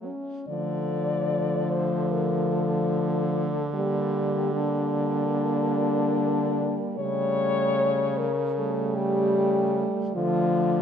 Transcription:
0.00 0.11 F#3 soft
0.00 0.15 A3 soft
0.06 0.48 C#4 soft
0.48 6.83 D3 medium
0.48 3.57 F3 medium
0.48 3.70 A3 medium
0.48 1.72 D5 medium
1.71 2.12 C5 medium
2.11 2.54 A#4 medium
2.52 3.73 A4 medium
3.74 4.52 G3 medium
3.74 4.52 A#3 medium
3.74 4.55 G4 medium
4.53 6.97 G3 medium
4.53 6.96 A#3 medium
4.53 6.82 D4 medium
6.99 9.85 C#3 medium
6.99 8.29 G3 medium
6.99 8.29 A3 medium
6.99 8.19 C#5 loud
8.18 8.60 A#4 medium
8.59 10.13 G3 medium
8.59 10.13 A3 medium
8.59 8.97 A4 medium
8.95 9.88 G4 medium
10.15 10.82 D3 medium
10.15 10.82 F3 medium
10.15 10.82 A3 medium
10.15 10.82 F4 medium

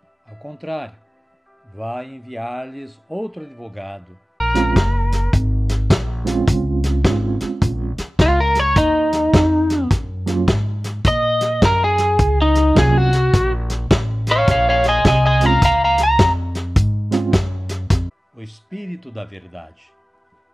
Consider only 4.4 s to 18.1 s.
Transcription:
4.40 4.74 A#1 medium
4.40 5.31 A#4 medium
4.54 4.74 G#3 medium
4.54 4.74 C4 medium
4.54 4.74 C#4 medium
4.54 4.75 F4 medium
4.54 snare soft
4.54 closed hi-hat medium
4.76 5.31 F#1 medium
4.76 kick medium
4.76 snare medium
4.76 closed hi-hat medium
5.12 snare soft
5.12 closed hi-hat medium
5.33 5.89 G#1 medium
5.33 kick medium
5.33 closed hi-hat medium
5.69 snare soft
5.69 closed hi-hat medium
5.90 6.46 A#1 medium
5.90 kick medium
5.90 snare loud
5.90 closed hi-hat medium
6.25 7.00 G#3 medium
6.25 7.00 C4 medium
6.25 7.00 C#4 medium
6.25 7.01 F4 medium
6.25 snare soft
6.25 closed hi-hat medium
6.48 7.03 C#2 medium
6.48 kick medium
6.48 closed hi-hat medium
6.84 snare soft
6.84 closed hi-hat medium
7.04 7.38 G#1 medium
7.04 7.90 G#3 medium
7.04 7.91 C4 medium
7.04 7.91 C#4 medium
7.04 7.91 F4 medium
7.04 kick medium
7.04 snare loud
7.04 closed hi-hat medium
7.40 muted upright bass stroke soft
7.40 snare soft
7.40 closed hi-hat medium
7.62 7.96 A#1 medium
7.62 kick medium
7.62 closed hi-hat medium
7.98 muted upright bass stroke soft
7.98 snare soft
7.98 closed hi-hat medium
8.19 8.74 C#2 medium
8.19 8.39 F4 medium
8.19 kick medium
8.19 snare medium
8.19 closed hi-hat medium
8.40 8.59 A#4 medium
8.55 snare soft
8.55 closed hi-hat medium
8.59 8.77 C#5 medium
8.76 9.32 D#2 medium
8.76 9.88 D#4 medium
8.76 kick medium
8.76 closed hi-hat medium
9.13 snare soft
9.13 closed hi-hat medium
9.33 9.89 F2 medium
9.33 kick medium
9.33 snare loud
9.33 closed hi-hat medium
9.70 snare soft
9.70 closed hi-hat medium
9.91 10.46 F#2 medium
9.91 kick medium
9.91 snare soft
9.91 closed hi-hat medium
10.26 10.45 F#3 medium
10.26 10.46 A#3 medium
10.26 10.46 C#4 medium
10.26 10.46 F4 medium
10.26 snare soft
10.26 closed hi-hat medium
10.48 11.03 G#2 medium
10.48 kick medium
10.48 snare loud
10.48 closed hi-hat medium
10.84 snare soft
10.84 closed hi-hat medium
11.05 11.60 A#2 medium
11.05 11.62 D#5 medium
11.05 kick medium
11.05 closed hi-hat medium
11.41 snare soft
11.41 closed hi-hat medium
11.62 12.17 F#2 medium
11.62 11.82 A#4 medium
11.62 kick medium
11.62 snare loud
11.62 closed hi-hat medium
11.84 12.38 G#4 medium
11.98 snare soft
11.98 closed hi-hat medium
12.19 12.75 C#2 medium
12.19 kick medium
12.19 closed hi-hat medium
12.42 12.77 D#4 medium
12.55 snare soft
12.55 closed hi-hat medium
12.75 13.32 C2 medium
12.75 13.08 F#3 medium
12.75 13.08 A#3 medium
12.75 13.09 C#4 medium
12.75 13.09 F4 medium
12.75 12.97 G#4 medium
12.75 kick medium
12.75 snare loud
12.75 closed hi-hat medium
12.97 13.52 F#4 medium
13.13 snare soft
13.13 closed hi-hat medium
13.33 13.89 A#1 medium
13.33 kick medium
13.33 snare soft
13.33 closed hi-hat medium
13.70 snare soft
13.70 closed hi-hat medium
13.90 14.46 A1 medium
13.90 kick medium
13.90 snare loud
13.90 closed hi-hat medium
14.27 snare soft
14.27 closed hi-hat medium
14.31 14.49 C#5 medium
14.31 14.49 F5 medium
14.48 15.03 A#1 medium
14.48 14.67 C#5 medium
14.48 14.68 F5 medium
14.48 kick medium
14.48 snare soft
14.48 closed hi-hat medium
14.69 14.86 C#5 medium
14.69 14.87 F5 medium
14.84 snare soft
14.84 closed hi-hat medium
14.88 15.05 D#5 medium
14.88 15.06 G#5 medium
15.05 15.60 C2 medium
15.05 15.24 D#5 medium
15.05 15.25 G#5 medium
15.05 kick medium
15.05 snare medium
15.05 closed hi-hat medium
15.26 15.45 D#5 medium
15.26 15.46 G#5 medium
15.40 15.59 G#3 medium
15.40 15.60 C4 medium
15.40 15.60 C#4 medium
15.40 15.60 F4 medium
15.40 snare soft
15.40 closed hi-hat medium
15.45 15.63 F5 medium
15.45 15.63 A#5 medium
15.62 16.17 C#2 medium
15.62 15.81 F5 medium
15.62 15.82 A#5 medium
15.62 kick medium
15.62 closed hi-hat medium
15.84 16.00 F5 medium
15.84 16.01 A#5 medium
15.98 snare soft
15.98 closed hi-hat medium
16.03 16.32 A#5 medium
16.19 16.74 F2 medium
16.19 kick medium
16.19 snare medium
16.19 closed hi-hat medium
16.55 snare soft
16.55 closed hi-hat medium
16.76 17.31 G#2 medium
16.76 kick medium
16.76 closed hi-hat medium
17.11 17.31 G#3 medium
17.11 17.31 C4 medium
17.11 17.31 C#4 medium
17.11 17.32 F4 medium
17.11 snare soft
17.11 closed hi-hat medium
17.33 17.89 F#2 medium
17.33 kick medium
17.33 snare medium
17.33 closed hi-hat medium
17.69 snare soft
17.69 closed hi-hat medium
17.90 18.10 F2 medium
17.90 kick medium
17.90 snare soft
17.90 closed hi-hat medium

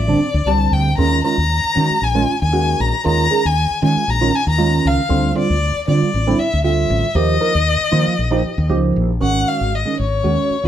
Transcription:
0.00 0.17 A1 medium
0.00 0.48 D5 medium
0.08 0.18 D3 medium
0.08 0.18 G3 medium
0.08 0.19 C4 medium
0.08 0.19 D4 loud
0.20 0.28 C4 soft
0.20 0.28 G4 soft
0.34 0.45 D2 medium
0.46 0.70 C2 medium
0.46 0.89 D3 medium
0.46 0.89 G3 medium
0.46 0.89 C4 medium
0.46 0.89 G4 medium
0.46 0.74 A5 medium
0.72 0.95 D2 medium
0.72 0.97 G5 medium
0.98 1.20 D#2 loud
0.98 1.19 D#3 medium
0.98 1.19 G#3 medium
0.98 1.19 C#4 medium
0.98 1.20 F4 medium
0.98 1.22 A#5 loud
1.24 1.35 D#3 medium
1.24 1.35 G#3 medium
1.24 1.36 C#4 medium
1.24 1.36 F4 medium
1.24 2.05 A#5 medium
1.37 1.60 D#2 medium
1.37 1.44 C#4 soft
1.37 1.44 F#4 soft
1.64 muted fretless electric bass stroke soft
1.75 1.96 D#3 medium
1.75 1.88 D#3 medium
1.75 1.96 G#3 medium
1.75 1.97 C#4 medium
1.75 1.97 F#4 medium
1.90 muted fretless electric bass stroke soft
2.02 2.23 A#1 medium
2.02 2.41 G#5 medium
2.15 2.25 D#3 medium
2.15 2.25 G#3 medium
2.15 2.25 C#4 medium
2.15 2.25 F4 loud
2.27 2.34 C#4 soft
2.27 2.34 F4 soft
2.42 2.74 D#2 loud
2.42 2.82 G#5 medium
2.53 2.94 D#3 medium
2.53 2.94 G#3 medium
2.53 2.95 C#4 medium
2.53 2.95 F#4 medium
2.80 2.91 A#1 loud
2.80 3.05 A#5 medium
3.05 3.27 D#2 medium
3.05 3.25 D#3 loud
3.05 3.26 G#3 medium
3.05 3.26 C#4 medium
3.05 3.26 F4 loud
3.05 3.47 A#5 loud
3.30 3.41 D#3 medium
3.30 3.41 G#3 medium
3.30 3.42 C#4 medium
3.30 3.42 G#4 medium
3.44 3.67 D#2 medium
3.44 3.50 C#4 soft
3.44 3.50 D#4 soft
3.44 3.83 G#5 medium
3.70 muted fretless electric bass stroke soft
3.82 4.03 D#3 medium
3.82 3.94 D#3 loud
3.82 4.03 G#3 medium
3.82 4.03 C#4 medium
3.82 4.03 F4 medium
3.82 4.11 G#5 medium
3.96 muted fretless electric bass stroke soft
4.08 4.29 A#1 medium
4.08 4.37 A#5 medium
4.21 4.30 D#3 medium
4.21 4.31 G#3 medium
4.21 4.31 C#4 medium
4.21 4.31 F4 medium
4.33 4.39 C#4 soft
4.33 4.40 D#4 soft
4.33 4.48 G#5 medium
4.47 4.79 D#2 medium
4.47 4.88 A#5 medium
4.58 5.00 D#3 medium
4.58 5.00 G#3 medium
4.58 5.00 C#4 medium
4.58 5.00 F4 medium
4.85 4.97 C#2 loud
4.85 5.37 F5 medium
5.09 5.32 D2 loud
5.09 5.30 D3 medium
5.09 5.31 G3 medium
5.09 5.31 C4 medium
5.09 5.31 F4 loud
5.35 5.46 D3 medium
5.35 5.47 G3 medium
5.35 5.47 C4 medium
5.35 5.47 F4 medium
5.35 5.85 D5 medium
5.49 5.72 D2 medium
5.49 5.55 C4 soft
5.49 5.56 F4 soft
5.87 6.08 D3 medium
5.87 5.99 D3 medium
5.87 6.08 G3 medium
5.87 6.08 C4 medium
5.87 6.08 F4 medium
5.87 6.40 D5 medium
6.02 muted fretless electric bass stroke soft
6.14 6.35 A1 medium
6.27 6.36 D3 loud
6.27 6.36 G3 medium
6.27 6.37 C4 medium
6.27 6.37 E4 loud
6.39 6.45 C4 soft
6.39 6.46 E4 soft
6.39 6.64 E5 medium
6.39 muted fretless electric bass stroke soft
6.53 6.85 D2 medium
6.64 7.06 D3 medium
6.64 7.06 G3 medium
6.64 7.06 C4 medium
6.64 7.06 F4 medium
6.64 7.17 E5 medium
6.90 7.02 A1 loud
7.15 7.37 D#2 loud
7.15 7.36 F3 medium
7.15 7.36 A#3 medium
7.15 7.36 D#4 medium
7.15 7.37 G4 loud
7.15 8.70 D#5 medium
7.40 7.52 F3 medium
7.40 7.52 A#3 medium
7.40 7.52 D#4 medium
7.40 7.52 A#4 medium
7.55 7.77 D#2 medium
7.55 7.61 D#4 soft
7.55 7.61 G4 soft
7.81 muted fretless electric bass stroke soft
7.91 8.04 D#3 medium
7.91 8.13 F3 medium
7.91 8.13 A#3 medium
7.91 8.13 D#4 medium
7.91 8.13 F4 medium
8.07 muted fretless electric bass stroke soft
8.19 8.40 A#1 medium
8.31 8.41 F3 loud
8.31 8.41 A#3 medium
8.31 8.41 D#4 medium
8.31 8.41 G4 loud
8.58 8.68 D#2 loud
8.69 8.93 C#2 medium
8.69 9.11 F3 medium
8.69 9.11 A#3 medium
8.69 9.11 D#4 medium
8.69 9.11 G4 loud
8.96 9.19 A#1 medium
9.21 9.43 G#1 medium
9.21 9.72 D#3 medium
9.21 9.72 G#3 medium
9.21 9.72 C#4 medium
9.21 9.72 F#4 medium
9.21 9.50 F#5 medium
9.48 9.77 F5 medium
9.61 9.83 G#1 medium
9.75 10.00 D#5 medium
9.85 9.95 D#3 medium
9.85 9.95 G#3 medium
9.85 9.96 C#4 medium
9.85 9.96 D#4 medium
9.99 10.21 G#1 medium
9.99 10.66 C#5 medium
10.23 10.36 D#2 medium
10.23 10.55 D#3 medium
10.23 10.55 G#3 medium
10.23 10.55 C#4 medium
10.23 10.55 F#4 medium
10.51 muted fretless electric bass stroke soft
10.63 10.67 D#2 medium
10.63 10.67 D#3 medium
10.63 10.67 G#3 medium
10.63 10.67 C#4 medium
10.63 10.67 F4 medium

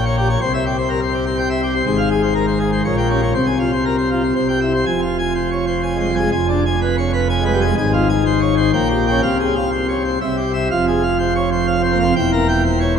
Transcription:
0.00 0.37 A#1 medium
0.00 0.37 A#2 medium
0.06 0.16 C#5 loud
0.17 0.28 G4 medium
0.30 0.40 C#5 loud
0.41 1.82 C2 loud
0.41 1.82 C3 loud
0.41 0.52 C5 loud
0.54 0.64 E5 medium
0.66 0.76 G4 medium
0.78 0.88 C5 medium
0.89 1.00 A#4 medium
1.02 1.12 C5 loud
1.14 1.24 G4 loud
1.26 1.37 C5 medium
1.38 1.49 G5 loud
1.50 1.61 E5 medium
1.63 1.73 G4 medium
1.74 1.84 C5 loud
1.86 2.81 G#1 loud
1.86 2.81 G#2 loud
1.86 1.97 C5 loud
1.98 2.09 F5 loud
2.11 2.21 G#4 medium
2.23 2.34 C5 medium
2.35 2.45 A#4 medium
2.48 2.58 C5 medium
2.59 2.70 G#4 medium
2.72 2.82 C5 medium
2.85 3.33 A#1 medium
2.85 3.33 A#2 medium
2.85 2.95 C#5 medium
2.98 3.08 G5 loud
3.10 3.21 C#4 medium
3.10 3.21 G4 medium
3.22 3.33 C#5 medium
3.34 4.33 C2 medium
3.34 4.33 C3 medium
3.34 3.46 C5 medium
3.46 3.58 G#5 medium
3.59 3.71 F4 medium
3.73 3.84 C5 medium
3.85 3.96 A#4 medium
3.98 4.09 C5 medium
4.11 4.22 F4 medium
4.23 4.34 C5 medium
4.36 4.85 C2 medium
4.36 4.84 C3 medium
4.36 4.47 C5 medium
4.49 4.60 G5 medium
4.61 4.72 E4 medium
4.74 4.84 C5 medium
4.86 6.28 F1 medium
4.86 6.28 F2 medium
4.86 5.00 G#5 loud
5.02 5.17 F4 medium
5.19 5.33 G#5 medium
5.35 5.49 C5 medium
5.51 5.65 C#5 medium
5.67 5.81 C5 medium
5.83 5.98 G#5 medium
5.95 6.06 G#3 medium
6.00 6.14 C5 medium
6.09 6.19 G3 medium
6.16 6.30 G#5 medium
6.20 6.31 G#3 medium
6.32 7.73 F1 loud
6.32 7.73 F2 loud
6.32 6.47 G#5 loud
6.49 6.63 D4 medium
6.66 6.80 G#5 medium
6.82 6.96 B4 medium
6.98 7.11 C#5 medium
7.13 7.28 B4 medium
7.30 7.44 G#5 medium
7.42 7.52 G#3 medium
7.42 7.59 B4 loud
7.53 7.63 G3 medium
7.62 7.75 G#5 loud
7.66 7.76 G#3 medium
7.78 8.71 G#1 loud
7.78 8.71 G#2 loud
7.78 7.92 G#5 loud
7.93 8.07 F4 medium
8.10 8.23 G#5 loud
8.26 8.40 C5 medium
8.41 8.55 C#5 medium
8.57 8.71 C5 medium
8.73 9.21 A#1 loud
8.73 9.21 A#2 loud
8.73 8.88 G5 loud
8.90 9.04 G4 medium
9.07 9.21 C#4 medium
9.07 9.20 G5 medium
9.22 10.18 C2 medium
9.22 10.18 C3 medium
9.22 9.37 F5 loud
9.40 9.54 G#4 medium
9.55 9.70 F5 medium
9.72 9.86 C5 medium
9.89 10.02 C#5 medium
10.05 10.19 C5 medium
10.21 10.69 C2 medium
10.21 10.69 C3 medium
10.21 10.36 E5 medium
10.37 10.52 G4 medium
10.53 10.68 E5 medium
10.70 12.12 F1 loud
10.70 12.12 F2 medium
10.70 10.85 F5 loud
10.88 11.02 G#4 medium
11.03 11.17 F5 medium
11.19 11.33 C5 medium
11.36 11.49 C#5 medium
11.51 11.66 C5 medium
11.67 11.82 F5 medium
11.80 11.91 C4 medium
11.80 11.98 C5 medium
11.92 12.02 A#3 medium
12.00 12.14 F5 medium
12.04 12.14 C4 medium
12.16 12.98 E1 loud
12.16 12.98 E2 loud
12.16 12.30 G5 loud
12.33 12.47 A#4 medium
12.48 12.63 G5 loud
12.64 12.79 C5 medium
12.80 12.94 C#5 medium

